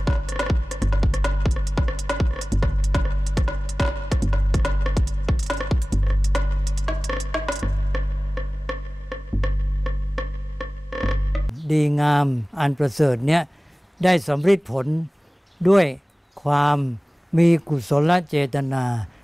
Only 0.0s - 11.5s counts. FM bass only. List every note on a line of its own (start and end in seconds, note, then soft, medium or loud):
0.00 0.80 G1 medium
0.82 2.50 G1 medium
2.52 4.20 G1 medium
4.22 5.90 G1 medium
5.92 7.60 G1 medium
7.63 9.31 G1 medium
9.33 11.01 G1 medium
11.03 11.49 G1 medium